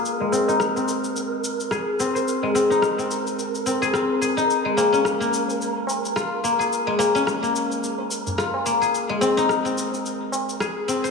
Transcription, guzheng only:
X:1
M:4/4
L:1/16
Q:"Swing 16ths" 1/4=108
K:Abmix
V:1 name="Guzheng"
z A, C E2 C4 z3 A2 C c | z A, C E2 C4 z C A C z A E | z A, B, D2 B,4 z3 F2 B, A | z A, B, D2 B,4 z3 F2 B, A |
z A, C E2 C4 z3 A2 C c |]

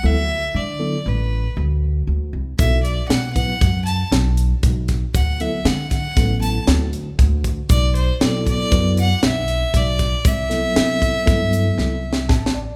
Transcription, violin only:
X:1
M:5/4
L:1/8
Q:1/4=118
K:Dmix
V:1 name="Violin"
e2 d2 B2 z4 | e d f f2 a z4 | f e f f2 a z4 | d c d d2 f e2 d2 |
e8 z2 |]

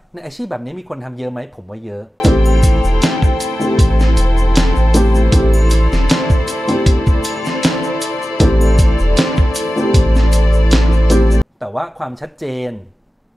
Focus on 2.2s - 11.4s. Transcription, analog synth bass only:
X:1
M:4/4
L:1/16
Q:"Swing 16ths" 1/4=78
K:Am
V:1 name="Analog synth bass" clef=bass
A,,,3 E,,, z4 A,,,2 E,,,3 A,,,3 | A,,,3 E,,, z12 | A,,,3 E,,, z4 A,,,8 |]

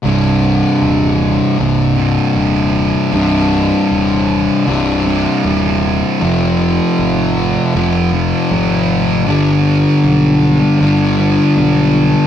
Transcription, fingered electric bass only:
X:1
M:4/4
L:1/8
Q:1/4=78
K:Cm
V:1 name="Fingered electric bass" clef=bass
C,,,2 E,,,2 C,,,2 E,,,2 | C,,,2 E,,,2 C,,,2 E,,,2 | F,,,2 A,,,2 F,,,2 A,,,2 | G,,,2 =B,,,2 G,,,2 B,,,2 |]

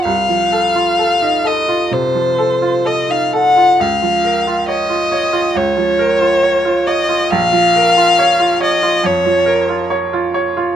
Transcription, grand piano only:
X:1
M:4/4
L:1/16
Q:1/4=68
K:Fphr
V:1 name="Grand piano"
C,, F, =A F A E A F C, F, A F A E A F | D,, F, B F d F d F D,, F, B F d F d F | B,,, F, B F d F d F F,, F, B F d F d F |]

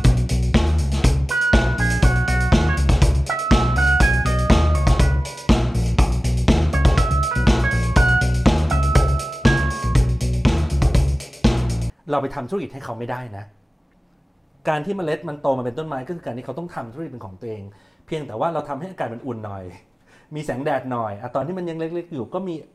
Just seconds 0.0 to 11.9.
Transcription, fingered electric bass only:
X:1
M:4/4
L:1/16
Q:1/4=121
K:B
V:1 name="Fingered electric bass" clef=bass
B,,,2 B,,,2 D,,2 C,,2 C,,2 z2 B,,,2 A,,,2 | B,,,2 B,,,2 D,,2 C,,2 C,,2 z2 B,,,2 C,,2 | B,,,2 B,,,2 D,,2 C,,2 C,,2 z2 B,,,2 A,,,2 | B,,,2 B,,,2 D,,2 C,,2 z C,, z B,,, B,,,2 A,,,2 |
B,,,2 B,,,2 D,,2 C,,2 C,,2 z2 C, C,, z A,,, | B,,,2 B,,,2 D,,2 C,,2 C,,2 z2 B,,,2 A,,,2 |]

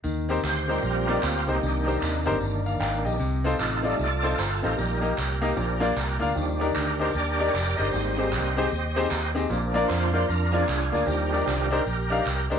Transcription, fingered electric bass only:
X:1
M:4/4
L:1/8
Q:"Swing" 1/4=152
K:Eb
V:1 name="Fingered electric bass" clef=bass
E,,2 D,,2 B,,,2 D,, C,, | C,,2 E,, A,,, G,,,2 A,,, B,,, | C,,2 =A,,,2 C,,2 G,,, A,,, | B,,,2 C,,2 B,,,2 C,, D,, |
E,,2 D,,2 E,,2 F,,, G,,, | A,,,2 C,,2 E,,2 E,,2 | B,,,2 F,,2 F,,2 C,, D,, | E,,2 C,,2 B,,,2 C,, D,, |]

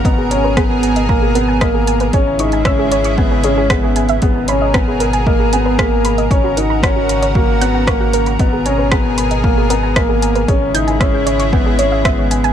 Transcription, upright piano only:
X:1
M:4/4
L:1/8
Q:1/4=115
K:G#m
V:1 name="Upright piano"
B, C B,2 A, B, A,2 | C D C2 B, C B,2 | B, C B,2 A, B, A,2 | C D C2 A, B, A,2 |
B, C B,2 A, B, A,2 | C D C2 B, C B,2 |]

